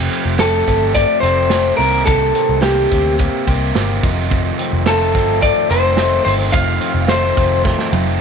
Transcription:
0.00 0.40 F2 medium
0.00 1.85 F2 medium
0.00 0.40 C3 medium
0.00 0.37 F3 medium
0.00 0.39 A3 medium
0.00 0.11 C4 soft
0.00 0.40 C4 medium
0.00 0.42 G4 medium
0.11 0.67 C4 medium
0.11 closed hi-hat medium
0.25 0.61 F1 medium
0.39 0.67 F3 medium
0.39 0.94 A3 medium
0.39 0.68 A3 medium
0.39 0.67 C4 medium
0.39 0.65 G4 medium
0.39 0.94 A4 medium
0.39 snare loud
0.39 closed hi-hat medium
0.67 1.03 G1 medium
0.67 1.25 F3 soft
0.67 1.24 A3 soft
0.67 1.23 C4 medium
0.67 1.24 C4 soft
0.67 1.23 G4 medium
0.67 kick medium
0.67 closed hi-hat medium
0.95 1.50 A3 medium
0.95 1.20 D5 medium
0.95 kick medium
0.95 closed hi-hat medium
1.20 1.71 F1 medium
1.20 2.35 C4 medium
1.20 1.51 G4 soft
1.20 1.74 C5 loud
1.20 closed hi-hat medium
1.25 1.49 F3 soft
1.25 1.50 A3 soft
1.25 1.52 C4 soft
1.50 1.79 F3 medium
1.50 1.79 A3 medium
1.50 1.85 A3 medium
1.50 1.78 C4 medium
1.50 snare medium
1.50 closed hi-hat medium
1.54 1.78 G4 medium
1.77 2.03 C2 medium
1.77 2.06 C3 medium
1.77 2.63 A#3 medium
1.77 2.65 C4 medium
1.77 2.63 G4 medium
1.77 2.05 A#4 medium
1.77 open hi-hat medium
1.81 2.65 C3 soft
1.81 2.63 D#3 soft
2.06 2.31 C2 medium
2.06 4.08 C3 medium
2.06 2.59 A4 medium
2.06 kick loud
2.06 closed hi-hat medium
2.35 2.91 C4 medium
2.35 closed hi-hat medium
2.49 2.85 C2 medium
2.62 2.91 D#3 medium
2.62 3.18 A#3 medium
2.62 2.92 A#3 medium
2.62 2.92 C4 medium
2.62 3.15 G4 medium
2.62 snare loud
2.62 closed hi-hat medium
2.67 2.91 G4 medium
2.91 3.27 D2 medium
2.91 3.46 C4 medium
2.91 3.49 C4 soft
2.91 3.46 G4 medium
2.91 kick medium
2.91 closed hi-hat medium
2.95 3.49 A#3 soft
3.19 3.74 A#3 medium
3.19 kick medium
3.19 closed hi-hat medium
3.47 3.71 C2 medium
3.47 3.75 A#3 soft
3.47 4.58 C4 medium
3.47 3.76 C4 soft
3.47 3.75 G4 medium
3.47 kick medium
3.47 closed hi-hat medium
3.75 3.99 G1 medium
3.75 4.03 D#3 medium
3.75 4.09 A#3 medium
3.75 4.04 A#3 medium
3.75 4.04 C4 medium
3.75 4.03 G4 medium
3.75 snare medium
3.75 closed hi-hat medium
4.03 4.51 F1 loud
4.03 4.29 F2 medium
4.03 4.88 F2 medium
4.03 4.88 C3 medium
4.03 4.86 D#3 medium
4.03 4.86 A3 medium
4.03 4.88 D#4 medium
4.03 4.89 F4 medium
4.03 kick medium
4.03 open hi-hat medium
4.30 6.52 F2 medium
4.30 kick loud
4.30 closed hi-hat medium
4.58 5.14 C4 medium
4.58 closed hi-hat medium
4.73 5.15 F1 loud
4.86 5.15 D#3 medium
4.86 5.42 A3 medium
4.86 5.15 A3 medium
4.86 5.14 D#4 medium
4.86 5.13 F4 medium
4.86 5.42 A4 medium
4.86 snare loud
4.86 closed hi-hat medium
5.14 5.50 G1 medium
5.14 5.73 D#3 soft
5.14 5.71 A3 soft
5.14 5.69 C4 medium
5.14 5.71 D#4 medium
5.14 5.69 F4 medium
5.14 kick medium
5.14 closed hi-hat medium
5.42 5.97 A3 medium
5.42 5.70 D5 medium
5.42 kick medium
5.42 closed hi-hat medium
5.70 6.18 F1 medium
5.70 5.97 D#3 soft
5.70 5.98 A3 soft
5.70 6.24 C4 medium
5.70 5.99 D#4 soft
5.70 5.98 F4 soft
5.70 6.24 C5 medium
5.70 closed hi-hat medium
5.97 6.54 D#3 medium
5.97 7.08 A3 medium
5.97 6.54 A3 medium
5.97 6.55 D#4 medium
5.97 snare medium
5.97 closed hi-hat medium
6.02 6.55 F4 medium
6.25 6.50 G1 medium
6.25 6.79 C4 medium
6.25 6.33 C5 medium
6.25 open hi-hat medium
6.52 6.78 F1 loud
6.52 8.21 F2 medium
6.52 7.10 F2 medium
6.52 7.10 C3 medium
6.52 7.09 D#3 medium
6.52 7.09 A3 medium
6.52 7.11 D#4 medium
6.52 7.12 F4 medium
6.52 7.09 F5 loud
6.52 kick loud
6.52 closed hi-hat medium
6.81 7.35 C4 medium
6.81 closed hi-hat medium
6.95 7.31 F1 loud
7.08 7.37 D#3 medium
7.08 7.63 A3 medium
7.08 7.38 A3 medium
7.08 7.38 D#4 medium
7.08 7.61 C5 medium
7.08 snare loud
7.08 closed hi-hat medium
7.12 7.37 F4 medium
7.36 7.73 F1 medium
7.36 7.94 A3 soft
7.36 7.91 C4 medium
7.36 7.94 D#4 soft
7.36 7.93 F4 soft
7.36 kick medium
7.36 closed hi-hat medium
7.41 7.96 D#3 soft
7.64 8.19 A3 medium
7.64 kick medium
7.64 snare medium
7.78 snare soft
7.92 8.17 F1 loud
7.92 8.21 A3 soft
7.92 8.21 C4 medium
7.92 8.21 D#4 medium
7.92 8.21 F4 medium
7.92 high tom medium
7.96 8.20 D#3 soft

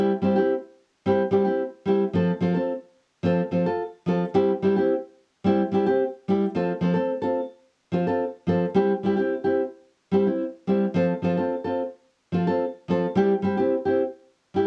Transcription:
0.00 0.11 G3 medium
0.00 0.11 C4 medium
0.00 0.11 E4 medium
0.00 0.12 G4 medium
0.22 0.36 G3 medium
0.22 0.36 C4 medium
0.22 0.36 E4 medium
0.22 0.35 G4 medium
0.36 0.54 C4 soft
0.36 0.53 E4 soft
0.36 0.52 G4 medium
1.06 1.22 G3 medium
1.06 1.22 C4 medium
1.06 1.22 E4 medium
1.06 1.23 G4 medium
1.31 1.45 G3 medium
1.31 1.46 C4 medium
1.31 1.45 E4 medium
1.31 1.44 G4 medium
1.45 1.63 C4 soft
1.45 1.62 E4 soft
1.45 1.62 G4 medium
1.86 2.03 G3 medium
1.86 2.03 C4 medium
1.86 2.04 E4 medium
1.86 2.04 G4 medium
2.14 2.30 F3 medium
2.14 2.31 C4 medium
2.14 2.31 A4 medium
2.14 muted nylon-string guitar stroke medium
2.41 2.55 F3 medium
2.41 2.55 C4 medium
2.41 2.55 F4 medium
2.41 2.53 A4 medium
2.55 2.73 C4 soft
2.55 2.72 F4 soft
2.55 2.71 A4 soft
3.23 3.40 F3 medium
3.23 3.41 C4 medium
3.23 3.41 F4 medium
3.23 3.42 A4 medium
3.51 3.65 F3 medium
3.51 3.66 C4 medium
3.51 3.66 F4 medium
3.51 3.65 A4 medium
3.66 3.83 F4 soft
3.66 3.82 A4 medium
4.06 4.23 F3 medium
4.06 4.24 C4 medium
4.06 4.24 F4 medium
4.06 4.24 A4 medium
4.34 4.51 G3 medium
4.34 4.51 C4 medium
4.34 4.51 E4 medium
4.34 4.51 G4 medium
4.62 4.76 G3 medium
4.62 4.76 C4 medium
4.62 4.77 E4 medium
4.62 4.75 G4 medium
4.76 4.94 C4 soft
4.76 4.93 E4 soft
4.76 4.92 G4 medium
5.44 5.61 G3 medium
5.44 5.61 C4 medium
5.44 5.62 E4 medium
5.44 5.62 G4 medium
5.71 5.85 G3 medium
5.71 5.86 C4 medium
5.71 5.86 E4 medium
5.71 5.85 G4 medium
5.86 6.03 C4 soft
5.86 6.02 G4 medium
6.28 6.44 G3 medium
6.28 6.45 E4 medium
6.28 6.45 G4 medium
6.28 muted nylon-string guitar stroke medium
6.55 6.71 F3 medium
6.55 6.71 C4 medium
6.55 6.72 F4 medium
6.55 6.72 A4 medium
6.81 6.95 F3 medium
6.81 6.95 C4 medium
6.81 6.94 F4 medium
6.81 6.92 A4 medium
6.94 7.13 C4 soft
6.94 7.11 A4 soft
6.94 muted nylon-string guitar stroke soft
7.22 7.40 C4 soft
7.22 7.40 F4 soft
7.22 7.39 A4 medium
7.92 8.06 F3 medium
7.92 8.07 C4 medium
7.92 8.07 F4 medium
7.92 muted nylon-string guitar stroke medium
8.07 8.24 C4 soft
8.07 8.24 F4 soft
8.07 8.23 A4 medium
8.47 8.64 F3 medium
8.47 8.64 C4 medium
8.47 8.64 F4 medium
8.47 8.65 A4 medium
8.74 8.91 G3 medium
8.74 8.92 C4 medium
8.74 8.92 E4 medium
8.74 8.92 G4 medium
9.03 9.17 G3 medium
9.03 9.17 C4 medium
9.03 9.17 E4 medium
9.03 9.15 G4 medium
9.17 9.34 C4 soft
9.17 9.34 E4 soft
9.17 9.33 G4 soft
9.44 9.62 C4 soft
9.44 9.61 E4 soft
9.44 9.61 G4 medium
10.12 10.26 G3 medium
10.12 10.26 C4 medium
10.12 10.26 E4 medium
10.12 10.27 G4 medium
10.27 10.44 C4 soft
10.27 10.43 E4 soft
10.67 10.84 G3 medium
10.67 10.85 C4 medium
10.67 10.85 E4 medium
10.67 10.85 G4 medium
10.94 11.12 F3 medium
10.94 11.12 C4 medium
10.94 11.13 F4 medium
10.94 11.13 A4 medium
11.22 11.37 F3 medium
11.22 11.37 C4 medium
11.22 11.37 F4 medium
11.22 11.36 A4 medium
11.37 11.55 C4 soft
11.37 11.54 F4 soft
11.37 11.54 A4 soft
11.64 11.82 C4 soft
11.64 11.82 F4 soft
11.64 11.81 A4 medium
12.32 12.47 F3 medium
12.32 12.47 C4 medium
12.32 12.47 F4 medium
12.32 12.46 A4 medium
12.47 12.65 C4 soft
12.47 12.64 F4 medium
12.47 12.64 A4 medium
12.88 13.05 F3 medium
12.88 13.06 C4 medium
12.88 13.06 F4 medium
12.88 13.06 A4 medium
13.15 13.32 G3 medium
13.15 13.32 C4 medium
13.15 13.32 E4 medium
13.15 13.33 G4 medium
13.42 13.57 G3 medium
13.42 13.57 C4 medium
13.42 13.56 G4 medium
13.57 13.75 C4 soft
13.57 13.74 E4 soft
13.57 13.74 G4 medium
13.85 14.03 C4 soft
13.85 14.02 E4 soft
13.85 14.01 G4 soft
14.54 14.67 G3 medium
14.54 14.67 E4 medium
14.54 14.67 G4 medium

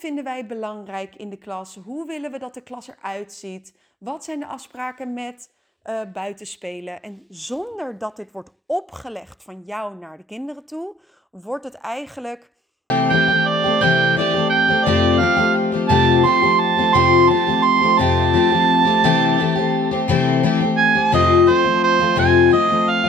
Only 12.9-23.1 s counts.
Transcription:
12.90 13.11 C3 medium
12.90 13.09 E3 loud
12.90 13.11 A3 loud
12.90 13.11 C4 loud
12.90 13.12 G4 loud
13.10 13.28 E3 medium
13.10 13.29 A3 medium
13.10 13.28 C4 medium
13.10 13.49 G5 medium
13.14 13.27 G4 medium
13.28 13.64 A3 soft
13.28 13.64 C4 soft
13.28 13.63 G4 soft
13.47 13.84 D5 medium
13.64 13.81 A3 soft
13.64 13.81 C4 soft
13.64 13.81 G4 medium
13.81 14.15 C3 medium
13.81 14.15 E3 medium
13.81 14.16 A3 medium
13.81 14.16 C4 medium
13.81 14.17 G4 medium
13.81 14.15 G5 loud
14.17 14.33 E3 medium
14.17 14.34 A3 medium
14.17 14.35 C4 medium
14.17 14.32 G4 medium
14.17 14.49 D5 medium
14.34 14.69 C4 soft
14.34 14.67 G4 medium
14.38 14.70 A3 soft
14.50 14.86 G5 medium
14.68 14.86 A3 soft
14.68 14.86 C4 medium
14.68 14.85 G4 medium
14.85 15.20 F2 medium
14.85 15.21 C3 medium
14.85 15.19 F3 medium
14.85 15.20 A3 medium
14.85 15.21 C4 medium
14.85 15.21 G4 loud
14.85 15.21 D5 loud
15.19 15.37 F3 medium
15.19 15.38 A3 medium
15.19 15.36 C4 medium
15.19 15.53 F5 medium
15.23 15.35 G4 medium
15.36 15.73 F3 soft
15.36 15.73 A3 soft
15.36 15.72 C4 soft
15.36 15.71 G4 medium
15.72 15.88 F3 soft
15.72 15.90 A3 soft
15.72 15.89 C4 medium
15.72 15.89 G4 medium
15.88 16.24 F2 medium
15.88 16.24 C3 medium
15.88 16.22 F3 medium
15.88 16.23 A3 medium
15.88 16.25 C4 medium
15.88 16.25 G4 medium
15.88 16.28 A5 loud
16.24 16.41 F3 medium
16.24 16.42 A3 medium
16.24 16.42 C4 medium
16.24 16.41 G4 medium
16.24 16.61 C6 medium
16.42 16.78 F3 soft
16.42 16.78 A3 soft
16.42 16.77 C4 medium
16.42 16.75 G4 medium
16.60 16.96 A5 loud
16.77 16.94 F3 soft
16.77 16.94 A3 medium
16.77 16.95 C4 medium
16.77 16.94 G4 medium
16.94 17.29 F2 medium
16.94 17.29 C3 medium
16.94 17.27 F3 medium
16.94 17.29 A3 medium
16.94 17.30 C4 medium
16.94 17.30 G4 medium
16.94 17.31 C6 loud
17.28 17.46 F3 medium
17.28 17.47 A3 medium
17.28 17.47 C4 medium
17.28 17.45 G4 medium
17.28 17.65 A5 loud
17.47 17.83 F3 soft
17.47 17.83 A3 soft
17.47 17.81 C4 medium
17.47 17.80 G4 medium
17.64 18.00 C6 loud
17.81 17.98 F3 soft
17.81 17.99 A3 soft
17.81 17.99 C4 medium
17.81 17.99 G4 medium
17.98 18.34 F2 medium
17.98 18.34 C3 medium
17.98 18.32 F3 medium
17.98 18.33 A3 medium
17.98 18.35 C4 medium
17.98 18.35 G4 loud
17.98 20.04 A5 loud
18.33 18.51 F3 medium
18.33 18.51 A3 medium
18.33 18.51 C4 medium
18.33 18.49 G4 medium
18.51 18.87 F3 soft
18.51 18.86 A3 soft
18.51 18.85 C4 medium
18.51 18.84 G4 medium
18.85 19.04 F3 medium
18.85 19.04 A3 medium
18.85 19.04 C4 medium
18.85 19.03 G4 medium
19.04 19.39 C3 loud
19.04 19.37 E3 medium
19.04 19.39 A3 loud
19.04 19.39 C4 loud
19.04 19.39 G4 loud
19.38 19.56 E3 medium
19.38 19.57 A3 medium
19.38 19.57 C4 medium
19.38 19.54 G4 medium
19.56 19.92 A3 medium
19.56 19.91 C4 medium
19.56 19.90 G4 medium
19.91 20.08 A3 medium
19.91 20.09 C4 medium
19.91 20.08 G4 medium
20.08 20.43 C3 medium
20.08 20.42 E3 loud
20.08 20.43 A3 loud
20.08 20.44 C4 loud
20.08 20.44 G4 loud
20.43 20.61 E3 medium
20.43 20.61 A3 medium
20.43 20.61 C4 medium
20.43 20.59 G4 medium
20.60 20.97 A3 soft
20.60 20.96 C4 soft
20.60 20.94 G4 medium
20.77 21.11 G#5 loud
20.95 21.12 A3 soft
20.95 21.12 C4 medium
20.95 21.13 G4 medium
21.12 21.47 F2 medium
21.12 21.48 C3 medium
21.12 21.46 F3 medium
21.12 21.47 A3 medium
21.12 21.48 C4 medium
21.12 21.49 F4 medium
21.12 21.50 D#5 loud
21.47 21.65 F3 medium
21.47 21.65 A3 medium
21.47 21.64 C4 medium
21.47 21.63 F4 medium
21.47 21.82 C5 medium
21.64 22.01 F3 soft
21.64 22.00 A3 soft
21.64 21.99 C4 soft
21.64 21.98 F4 medium
21.83 22.17 C5 loud
21.99 22.15 F3 soft
21.99 22.16 A3 soft
21.99 22.17 C4 soft
21.99 22.17 F4 medium
22.16 22.52 F2 medium
22.16 22.52 C3 medium
22.16 22.50 F3 medium
22.16 22.51 A3 medium
22.16 22.52 C4 medium
22.16 22.53 F4 medium
22.16 22.52 G#5 medium
22.51 22.69 F3 medium
22.51 22.70 A3 medium
22.51 22.69 C4 medium
22.51 22.67 F4 medium
22.51 22.91 D#5 medium
22.68 23.05 A3 soft
22.68 23.04 C4 soft
22.68 23.02 F4 medium
22.73 23.05 F3 soft
22.90 23.08 F5 medium
23.04 23.08 C4 medium
23.04 23.08 F4 medium

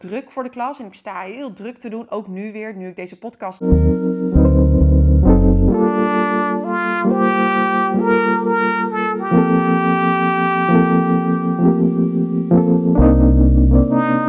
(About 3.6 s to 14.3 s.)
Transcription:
3.60 4.32 F#3 medium
3.60 4.34 C4 medium
3.60 4.36 D#4 medium
3.60 5.73 A#4 loud
3.72 3.87 D#2 medium
4.32 4.75 D2 medium
4.32 5.18 F#3 medium
4.32 5.19 C4 medium
4.36 5.21 D#4 medium
4.36 4.44 B4 medium
4.45 5.25 C5 medium
4.80 5.21 D2 medium
5.23 5.66 F#1 medium
5.23 5.67 F#3 medium
5.23 5.68 C4 medium
5.27 5.69 D#4 medium
5.27 5.70 A4 loud
5.68 6.97 G3 medium
5.68 6.98 A#3 medium
5.72 6.66 D4 loud
5.72 6.99 F4 medium
5.72 7.00 A4 medium
6.64 7.11 F4 loud
7.05 7.91 G3 medium
7.05 7.92 A#3 medium
7.09 7.93 F4 medium
7.09 8.02 G4 loud
7.09 7.94 C5 medium
7.94 9.24 G3 medium
7.94 9.25 A#3 medium
7.99 9.26 F4 medium
7.99 8.08 A4 medium
7.99 8.45 A#4 loud
8.07 9.31 A#4 medium
8.46 8.93 A#4 loud
8.91 9.18 A4 medium
9.19 11.87 G4 loud
9.31 10.61 F3 medium
9.31 10.62 A#3 medium
9.35 10.63 C4 medium
9.35 10.64 A4 loud
10.69 11.55 F3 medium
10.69 11.56 A#3 medium
10.73 11.57 C4 medium
10.73 11.58 A4 medium
11.59 12.46 F3 medium
11.59 11.69 A3 medium
11.63 12.48 C4 medium
11.63 12.49 G4 medium
11.67 12.50 A#3 medium
12.51 12.94 F3 medium
12.51 12.95 A#3 medium
12.55 12.97 C4 medium
12.55 12.98 A4 medium
12.95 13.79 C2 medium
12.95 13.64 A#3 loud
12.95 13.63 D4 loud
12.99 13.65 C4 loud
12.99 13.66 D#4 loud
13.69 14.29 C3 medium
13.69 14.29 A#3 medium
13.73 14.29 C4 medium
13.73 14.29 D5 medium
13.91 14.29 D#4 medium

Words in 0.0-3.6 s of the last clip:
druk voor de klas en ik sta heel druk te doen. Ook nu weer, nu ik deze podcast